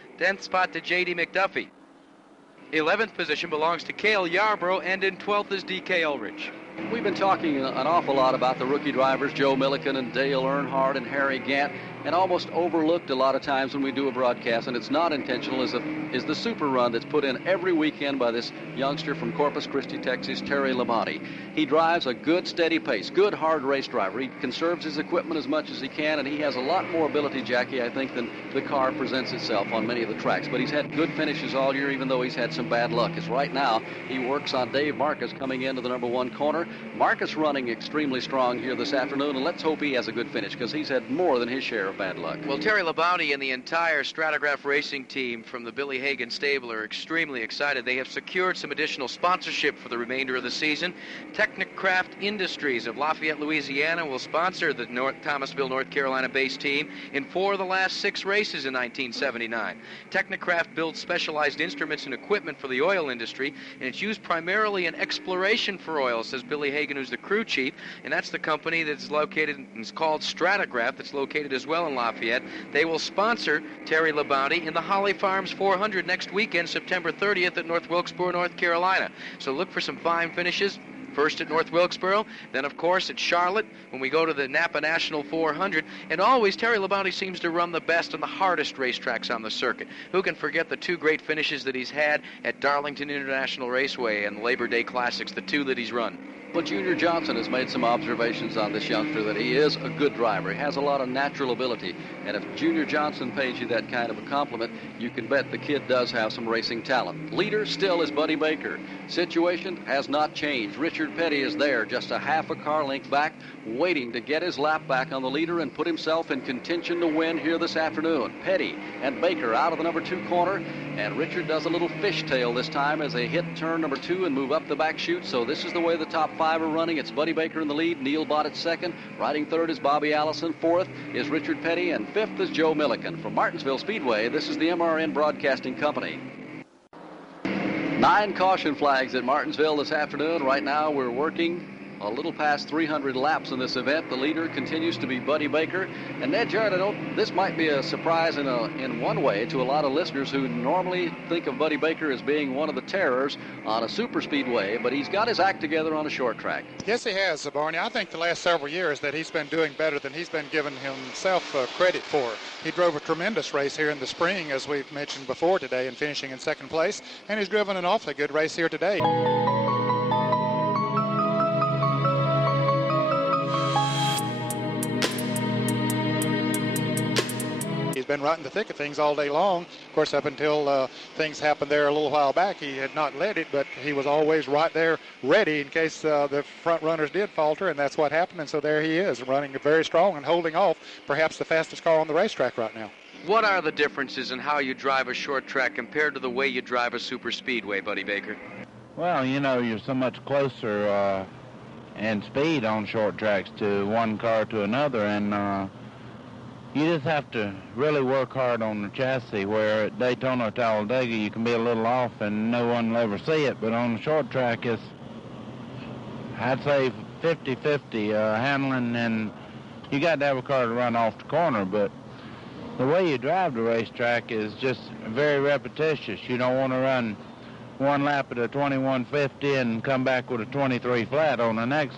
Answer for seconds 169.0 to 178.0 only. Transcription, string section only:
169.00 170.72 B2 medium
169.00 170.72 D#3 medium
169.00 174.14 G#3 medium
169.00 170.72 D#4 medium
170.76 174.15 C#3 medium
170.76 174.15 E3 medium
170.76 174.15 E4 medium
174.18 177.58 B2 medium
174.18 177.58 D#3 medium
174.18 177.58 G#3 medium
174.18 177.58 D#4 medium
177.61 177.96 C#3 medium
177.61 177.96 E3 medium
177.61 177.96 G#3 medium
177.61 177.96 E4 medium

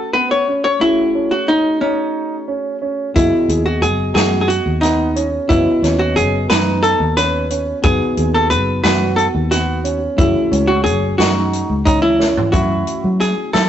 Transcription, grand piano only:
0.15 0.41 B3 medium
0.48 1.01 C#4 medium
1.15 1.67 C#4 medium
1.81 2.34 D#4 medium
2.48 2.74 C#4 medium
2.82 3.08 C#4 medium
3.49 4.01 G#4 medium
4.16 4.68 F#4 medium
4.82 5.09 B3 medium
5.16 5.68 C#4 medium
5.83 6.36 C#4 medium
6.50 7.02 D#4 medium
7.17 7.43 C#4 medium
7.51 7.77 C#4 medium
8.17 8.70 G#4 medium
8.84 9.37 F#4 medium
9.51 9.78 B3 medium
9.84 10.37 C#4 medium
10.51 11.04 C#4 medium
11.19 11.72 D#4 medium
11.86 12.12 C#4 medium
12.19 12.46 C#4 medium
12.53 13.05 E4 medium
13.53 13.69 E4 medium

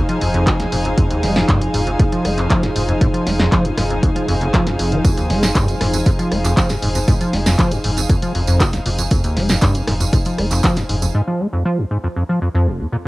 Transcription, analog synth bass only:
0.21 0.43 F1 medium
0.72 0.94 F1 medium
1.23 1.45 F1 loud
1.74 1.95 F1 loud
2.25 2.46 F1 medium
2.76 2.97 F1 medium
3.27 3.48 F1 loud
3.77 3.99 F1 loud
4.28 4.50 F1 loud
4.79 5.00 F1 medium
5.30 5.51 F1 loud
5.81 6.02 F1 loud
6.32 6.53 F1 loud
6.82 7.04 F1 medium
7.33 7.55 F1 loud
7.84 8.06 F1 loud
8.35 8.56 F1 medium
8.86 9.07 F1 medium
9.37 9.58 F1 loud
9.88 10.09 F1 medium
10.38 10.60 F1 medium
10.89 11.11 F1 medium

